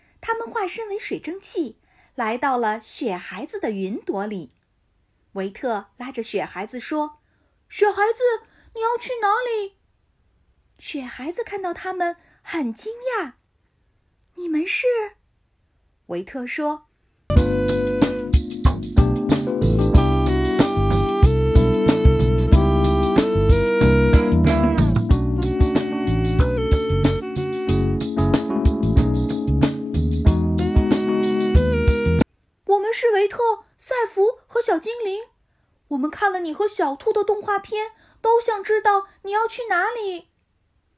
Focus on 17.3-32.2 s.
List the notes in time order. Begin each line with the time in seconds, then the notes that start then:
17.36 G1 A3 B3 D4 F4 B4, kick, closed hi-hat, tambourine, muted conga
17.68 closed hi-hat, tambourine, muted conga
17.87 closed hi-hat
18.01 snare, closed hi-hat, tambourine, high conga
18.19 closed hi-hat
18.33 F1, kick, closed hi-hat, tambourine
18.50 closed hi-hat, tambourine
18.64 G1, kick, closed hi-hat, tambourine, muted conga, low conga
18.83 closed hi-hat, tambourine
18.96 B1 A3 B3 D4 G4, kick, closed hi-hat, tambourine, muted conga
19.16 closed hi-hat
19.29 snare, closed hi-hat, tambourine, high conga
19.47 F4 B4, closed hi-hat
19.62 A1 E4 A4, open hi-hat, tambourine, high conga
19.79 D4 G4, closed hi-hat, tambourine
19.93 C2 G3 B3 D4 E4, kick, closed hi-hat, tambourine
19.97 G4
20.12 closed hi-hat
20.26 F#4, closed hi-hat, tambourine, muted conga
20.45 closed hi-hat, tambourine
20.59 G4, muted fingered electric bass stroke, snare, closed hi-hat, tambourine, high conga
20.76 G1, closed hi-hat
20.90 open hi-hat, tambourine, low conga
21.08 closed hi-hat
21.23 C2 A4, kick, closed hi-hat, tambourine, muted conga
21.55 B1 G3 B3 D4 E4, kick, closed hi-hat, tambourine, muted conga
21.73 closed hi-hat
21.86 snare, closed hi-hat, tambourine, high conga
22.05 C2, kick
22.19 B1, closed hi-hat, tambourine, high conga
22.38 snare, closed hi-hat
22.47 G3 A4
22.52 C#2 B3 D#4 E4 G4, kick, closed hi-hat, tambourine, muted conga
22.84 closed hi-hat, tambourine, muted conga
23.03 closed hi-hat, tambourine
23.16 A4, muted fingered electric bass stroke, snare, closed hi-hat, tambourine, high conga
23.35 G1
23.49 A#4, kick, open hi-hat, tambourine
23.67 closed hi-hat
23.80 C2 G3 A#3 D4 E4, closed hi-hat, tambourine, muted conga, low conga
24.12 E3 G3 A#3 D4 E4, muted fingered electric bass stroke, kick, closed hi-hat, tambourine, muted conga
24.31 E2, closed hi-hat
24.44 D2 E3 G3 A#3 E4, snare, tambourine, high conga
24.63 high tom
24.77 A1, mid tom, tambourine, high conga
24.95 floor tom, tambourine
25.09 B1 A3 C#4 D4 F#4, kick, closed hi-hat, tambourine, muted conga
25.37 F4
25.42 F#4, closed hi-hat, tambourine, muted conga
25.59 A3 C#4 D4 F#4, muted fingered electric bass stroke, kick, closed hi-hat, tambourine
25.75 snare, closed hi-hat, tambourine, high conga
25.91 A3 C#4 D4 F#4
26.07 A1, closed hi-hat, tambourine
26.25 closed hi-hat, tambourine
26.39 B1 B4, kick, closed hi-hat, tambourine, muted conga
26.58 A4
26.71 kick, closed hi-hat, tambourine, muted conga
26.89 F#1, closed hi-hat
27.03 A4, snare, closed hi-hat, tambourine, high conga
27.22 F#4
27.36 F#4, closed hi-hat, tambourine, high conga
27.53 closed hi-hat, tambourine
27.68 F#1 A3 C#4 E4 G#4, closed hi-hat, tambourine
28.00 closed hi-hat, tambourine, muted conga
28.16 F#1 A3 C#4 E4 G#4, closed hi-hat, tambourine
28.34 snare, closed hi-hat, tambourine, high conga
28.49 G#3 C#4 E4 F#4
28.56 A3
28.65 muted fingered electric bass stroke, kick, closed hi-hat, tambourine
28.83 A1, closed hi-hat, tambourine
28.96 B1 A3 C#4 D#4 G#4, kick, closed hi-hat, tambourine, muted conga, low conga
29.14 closed hi-hat, tambourine
29.29 closed hi-hat, tambourine, muted conga
29.47 C#2, closed hi-hat
29.61 snare, closed hi-hat, tambourine, high conga
29.94 D#2, closed hi-hat, tambourine, high conga
30.11 closed hi-hat, tambourine
30.25 E2 G#3 B3 D#4 F#4, kick, closed hi-hat, tambourine, muted conga
30.58 F#4, closed hi-hat, tambourine, muted conga
30.75 G#3 B3 D#4 F#4, muted fingered electric bass stroke, kick, closed hi-hat
30.91 snare, closed hi-hat, tambourine, high conga
31.07 G#3 B3 D#4 F#4
31.23 closed hi-hat, tambourine
31.40 closed hi-hat, tambourine
31.55 D#2 B4, kick, closed hi-hat, tambourine, muted conga
31.72 A#4, closed hi-hat
31.87 kick, closed hi-hat, tambourine, muted conga
32.05 E2, closed hi-hat
32.19 high conga